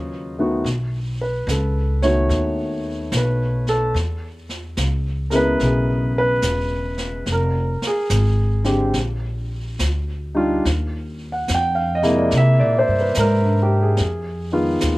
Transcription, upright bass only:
0.00 0.62 D#2 medium
0.64 1.44 B1 medium
1.47 2.27 C#2 medium
2.29 3.09 D#2 medium
3.12 3.92 B1 medium
3.94 4.75 E2 medium
4.77 5.57 C#2 medium
5.61 6.41 B1 medium
6.43 7.24 E1 medium
7.27 7.78 F1 medium
7.82 muted upright bass stroke soft
8.10 8.92 G#1 medium
8.94 9.76 A#1 medium
9.80 10.61 D2 medium
10.65 11.46 D#2 medium
11.49 12.30 F2 medium
12.33 12.61 C3 medium
12.61 12.87 A#2 soft
12.88 13.13 G2 medium
13.17 13.97 G#2 medium
14.00 14.79 F2 medium
14.82 14.97 D#2 medium

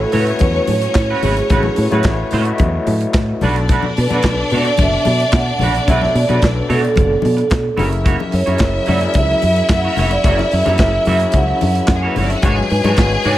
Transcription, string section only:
0.00 3.10 C#4 medium
0.00 3.10 C#5 loud
3.42 7.47 D4 loud
3.42 7.48 D5 loud
7.79 11.85 E4 medium
7.79 11.85 E5 loud
11.95 12.02 G#3 medium
11.95 12.02 G#4 medium
12.02 12.09 A#3 medium
12.02 12.09 A#4 medium
12.09 12.16 B3 medium
12.09 12.16 B4 medium
12.16 12.23 C#4 medium
12.16 12.23 C#5 medium
12.24 12.30 D4 medium
12.24 12.30 D5 medium
12.30 12.36 E4 medium
12.30 12.37 E5 medium
12.36 12.43 F#4 medium
12.36 12.43 F#5 medium
12.42 13.37 G#4 loud
12.42 13.37 G#5 loud

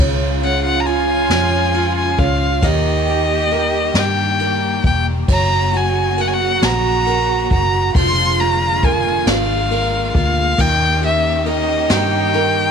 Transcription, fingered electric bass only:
0.00 1.26 C#2 loud
1.30 2.14 F2 medium
2.18 2.60 C#2 medium
2.62 3.91 D#2 loud
3.94 4.80 G2 medium
4.84 5.26 E1 medium
5.28 6.58 F#1 loud
6.62 7.47 A#1 medium
7.51 7.92 F#1 medium
7.94 9.23 F1 loud
9.26 10.10 G#1 loud
10.15 10.56 D2 medium
10.58 11.85 D#2 loud
11.90 12.70 G2 medium

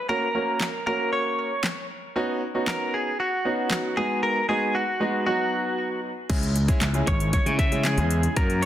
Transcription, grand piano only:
0.09 0.25 A#3 medium
0.09 0.25 C#4 medium
0.09 0.25 F#4 medium
0.09 0.25 A#4 medium
0.35 0.66 A#3 medium
0.35 0.66 C#4 medium
0.35 0.66 F#4 medium
0.35 0.66 A#4 medium
0.86 1.49 A#3 medium
0.86 1.49 C#4 medium
0.86 1.49 F#4 medium
0.86 1.50 A#4 medium
2.16 2.39 B3 medium
2.16 2.39 C#4 medium
2.16 2.39 D#4 medium
2.16 2.39 F#4 loud
2.54 3.09 B3 medium
2.54 3.10 C#4 medium
2.54 3.10 D#4 medium
2.54 3.10 F#4 medium
3.45 3.92 B3 medium
3.45 3.92 C#4 medium
3.45 3.92 D#4 medium
3.45 3.92 F#4 medium
3.97 4.38 G#3 medium
3.97 4.38 B3 medium
3.97 4.38 D#4 medium
3.97 4.38 F#4 medium
4.48 4.80 G#3 medium
4.48 4.80 B3 medium
4.48 4.80 D#4 medium
4.48 4.80 F#4 medium
5.00 5.26 G#3 medium
5.00 5.25 B3 medium
5.00 5.25 D#4 medium
5.00 5.25 F#4 medium
5.26 6.09 F#3 medium
5.26 6.09 B3 medium
5.26 6.09 D#4 medium
5.26 6.09 F#4 medium
6.29 6.53 G#3 medium
6.29 6.53 C#4 medium
6.29 6.53 E4 medium
6.29 6.53 G#4 medium
6.68 6.84 G#3 medium
6.68 6.84 C#4 medium
6.68 6.84 E4 medium
6.68 6.84 G#4 medium
6.94 7.26 G#3 medium
6.94 7.26 C#4 medium
6.94 7.26 E4 medium
6.94 7.26 G#4 medium
7.46 7.62 G#3 medium
7.46 7.62 C#4 medium
7.46 7.62 E4 medium
7.46 7.62 G#4 medium
7.72 7.87 G#3 medium
7.72 7.88 C#4 medium
7.72 7.88 E4 medium
7.72 7.88 G#4 medium
7.98 8.21 G#3 medium
7.98 8.21 C#4 medium
7.98 8.21 E4 medium
7.98 8.21 G#4 medium
8.36 8.60 A#3 medium
8.36 8.60 C#4 medium
8.36 8.60 F#4 medium
8.36 8.60 A#4 medium

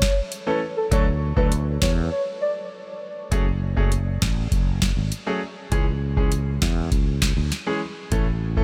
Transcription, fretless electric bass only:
0.92 1.32 D2 loud
1.37 1.77 D2 loud
1.82 2.09 E2 medium
3.32 4.18 F#1 loud
4.22 4.49 A1 medium
4.52 4.92 F#1 medium
4.97 5.10 G#1 medium
5.72 6.58 C#2 loud
6.62 6.89 E2 medium
6.92 7.32 C#2 medium
7.37 7.50 D2 medium
8.12 8.64 A1 loud

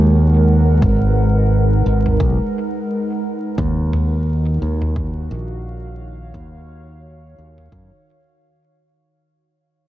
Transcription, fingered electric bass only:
0.00 0.80 D#2 medium
0.82 1.83 G#1 medium
1.86 2.17 G#1 medium
2.20 2.37 B1 medium
3.58 4.59 D#2 medium
4.62 5.28 D#2 medium
5.31 6.31 A#1 medium
6.34 7.35 D#2 medium
7.38 7.69 D#2 medium
7.72 7.89 F#2 medium

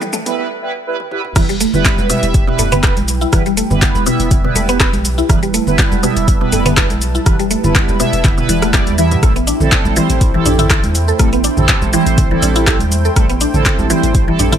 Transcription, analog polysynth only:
0.26 0.36 G3 loud
0.26 0.36 B3 medium
0.26 0.36 E4 medium
0.26 0.36 B4 loud
0.38 0.47 G3 medium
0.38 0.47 B3 medium
0.38 0.47 E4 medium
0.38 0.47 B4 loud
0.62 0.72 G3 medium
0.62 0.72 B3 medium
0.62 0.72 E4 medium
0.62 0.72 B4 loud
0.87 0.96 G3 medium
0.87 0.96 B3 medium
0.87 0.96 E4 medium
0.87 0.96 B4 loud
1.11 1.21 G3 medium
1.11 1.21 B3 medium
1.11 1.21 E4 medium
1.11 1.21 B4 loud
1.36 1.46 G3 medium
1.36 1.46 B3 medium
1.36 1.46 E4 medium
1.36 1.46 B4 loud
1.74 2.07 G3 loud
1.74 2.07 B3 medium
1.74 2.07 E4 medium
1.74 2.07 B4 loud
2.10 2.44 G3 loud
2.10 2.44 B3 medium
2.10 2.44 E4 medium
2.10 2.44 E5 loud
2.47 2.81 G3 medium
2.47 2.81 B3 medium
2.47 2.81 E4 medium
2.47 2.81 B4 loud
2.83 2.93 G3 medium
2.83 2.93 B3 medium
2.83 2.93 E4 medium
2.83 2.93 B4 loud
3.33 3.42 G3 medium
3.33 3.42 B3 medium
3.33 3.42 E4 medium
3.33 3.42 B4 loud
3.70 4.04 G3 loud
3.70 4.04 B3 medium
3.70 4.04 E4 medium
3.70 4.04 B4 loud
4.06 4.41 G3 medium
4.06 4.41 B3 medium
4.06 4.41 E4 medium
4.06 4.41 E5 loud
4.44 4.78 G3 medium
4.44 4.78 B3 medium
4.44 4.78 E4 medium
4.44 4.78 B4 loud
4.80 4.90 G3 medium
4.80 4.90 B3 medium
4.80 4.90 E4 medium
4.80 4.90 B4 loud
5.30 5.39 G3 medium
5.30 5.39 B3 medium
5.30 5.39 E4 medium
5.30 5.39 B4 loud
5.67 6.01 G3 loud
5.67 6.01 B3 medium
5.67 6.01 E4 medium
5.67 6.01 B4 loud
6.03 6.38 G3 loud
6.03 6.38 B3 medium
6.03 6.38 E4 medium
6.03 6.38 E5 loud
6.41 6.74 G3 medium
6.41 6.74 B3 medium
6.41 6.74 E4 medium
6.41 6.74 B4 loud
6.77 6.87 G3 medium
6.77 6.87 B3 medium
6.77 6.87 E4 medium
6.77 6.87 B4 loud
7.26 7.36 G3 medium
7.26 7.36 B3 medium
7.26 7.36 E4 medium
7.26 7.36 B4 loud
7.64 7.97 G3 loud
7.64 7.97 B3 medium
7.64 7.97 E4 medium
7.64 7.97 B4 loud
8.00 8.35 G3 medium
8.00 8.35 B3 medium
8.00 8.35 E4 medium
8.00 8.35 E5 loud
8.38 8.71 G3 medium
8.38 8.71 B3 medium
8.38 8.71 E4 medium
8.38 8.71 B4 loud
8.73 8.95 G3 medium
8.73 8.95 B3 medium
8.73 8.95 E4 medium
8.73 8.95 D5 loud
8.98 9.20 G3 loud
8.98 9.20 B3 medium
8.98 9.20 E4 medium
8.98 9.20 E5 loud
9.23 9.33 G3 medium
9.23 9.33 C4 medium
9.23 9.33 E4 medium
9.23 9.33 A4 loud
9.61 9.94 G3 loud
9.61 9.94 C4 medium
9.61 9.94 E4 medium
9.61 9.94 A4 loud
9.97 10.31 G3 loud
9.97 10.31 C4 medium
9.97 10.31 E4 medium
9.97 10.31 C5 loud
10.34 10.68 G3 medium
10.34 10.68 C4 medium
10.34 10.68 E4 medium
10.34 10.68 A4 loud
10.70 10.80 G3 medium
10.70 10.80 C4 medium
10.70 10.80 E4 medium
10.70 10.80 A4 loud
11.20 11.29 G3 medium
11.20 11.29 C4 medium
11.20 11.29 E4 medium
11.20 11.29 A4 loud
11.57 11.91 G3 loud
11.57 11.91 C4 medium
11.57 11.91 E4 medium
11.57 11.91 A4 loud
11.93 12.28 G3 medium
11.93 12.28 C4 medium
11.93 12.28 E4 medium
11.93 12.28 C5 loud
12.31 12.65 G3 medium
12.31 12.64 C4 medium
12.31 12.64 E4 medium
12.31 12.65 A4 loud
12.67 12.77 G3 medium
12.67 12.77 C4 medium
12.67 12.77 E4 medium
12.67 12.77 A4 loud
13.17 13.26 G3 medium
13.17 13.26 C4 medium
13.17 13.26 E4 medium
13.17 13.26 A4 loud
13.54 13.87 G3 loud
13.54 13.87 C4 medium
13.54 13.87 E4 medium
13.54 13.87 A4 loud
13.90 14.25 G3 loud
13.90 14.25 C4 medium
13.90 14.25 E4 medium
13.90 14.25 C5 loud
14.28 14.58 G3 medium
14.28 14.58 C4 medium
14.28 14.58 E4 medium
14.28 14.58 A4 loud

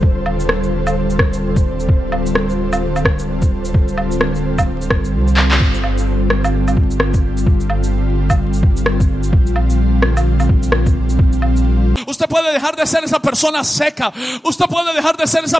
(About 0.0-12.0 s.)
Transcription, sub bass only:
0.03 1.87 D#1 loud
1.89 3.73 D1 loud
3.74 4.92 D1 loud
4.91 5.16 G1 loud
5.14 5.59 C2 medium
5.61 7.45 G1 loud
7.47 9.31 G1 loud
9.33 11.18 A#1 loud
11.19 11.96 A#1 loud

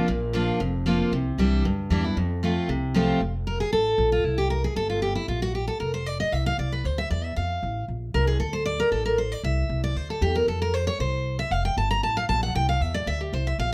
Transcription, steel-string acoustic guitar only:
0.08 0.58 A#2 medium
0.33 0.59 F3 loud
0.33 0.59 A#3 medium
0.33 0.59 D4 loud
0.33 0.59 F4 medium
0.60 1.10 F2 loud
0.86 1.11 F3 loud
0.86 1.11 A#3 loud
0.86 1.12 D4 medium
0.86 1.12 F4 medium
1.13 1.62 C3 medium
1.38 1.63 E3 medium
1.38 1.63 G3 loud
1.38 1.64 D4 medium
1.38 1.64 E4 loud
1.65 2.14 G2 medium
1.90 2.03 E3 medium
1.90 2.04 G3 medium
1.90 2.04 D4 medium
1.90 2.03 E4 medium
2.04 2.17 D4 soft
2.04 2.16 E4 medium
2.17 2.66 F2 medium
2.43 2.67 F3 medium
2.43 2.68 A3 medium
2.43 2.68 C4 medium
2.43 2.68 F4 medium
2.69 3.18 C3 medium
2.94 3.19 F3 medium
2.94 3.20 A3 medium
2.94 3.20 C4 medium
2.94 3.20 F4 loud
3.47 3.60 A#4 medium
3.60 3.72 G#4 loud
3.73 4.09 A4 loud
4.12 4.25 F4 medium
4.25 4.38 E4 medium
4.38 4.50 G4 medium
4.50 4.63 A#4 medium
4.64 4.76 G#4 medium
4.76 4.89 A4 loud
4.90 5.02 F4 medium
5.02 5.15 G4 medium
5.15 5.28 E4 medium
5.28 5.41 F4 medium
5.42 5.54 F#4 loud
5.55 5.67 G4 medium
5.68 5.79 A4 medium
5.80 5.93 A#4 medium
5.94 6.06 C5 medium
6.06 6.19 D5 loud
6.20 6.32 D#5 loud
6.32 6.45 E5 medium
6.46 6.58 F5 loud
6.59 6.72 D5 medium
6.72 6.85 B4 medium
6.85 6.98 C5 medium
6.98 7.10 E5 loud
7.11 7.24 D5 medium
7.24 7.36 E5 loud
7.36 7.85 F5 medium
8.14 8.27 A#4 medium
8.27 8.39 G#4 medium
8.40 8.53 A4 medium
8.53 8.65 C5 loud
8.66 8.79 D5 loud
8.80 8.91 A#4 loud
8.92 9.05 A4 medium
9.05 9.18 A#4 medium
9.18 9.32 C5 medium
9.32 9.44 D5 loud
9.44 9.81 E5 loud
9.84 9.96 D5 loud
9.96 10.09 C5 medium
10.10 10.22 A4 medium
10.22 10.35 G4 medium
10.36 10.47 A#4 medium
10.48 10.61 A4 medium
10.62 10.74 A#4 loud
10.74 10.87 C5 medium
10.87 10.99 C#5 loud
11.00 11.36 C5 medium
11.39 11.51 E5 loud
11.51 11.64 F5 medium
11.65 11.77 G5 medium
11.78 11.90 A5 medium
11.91 12.03 A#5 loud
12.03 12.16 A5 medium
12.17 12.24 F5 loud
12.29 12.42 A5 loud
12.43 12.55 F#5 medium
12.55 12.68 G5 loud
12.69 12.81 F5 loud
12.81 12.94 E5 medium
12.94 13.07 D5 medium
13.07 13.20 E5 loud
13.21 13.33 G4 medium
13.34 13.46 C5 loud
13.47 13.59 E5 medium
13.59 13.72 F5 loud

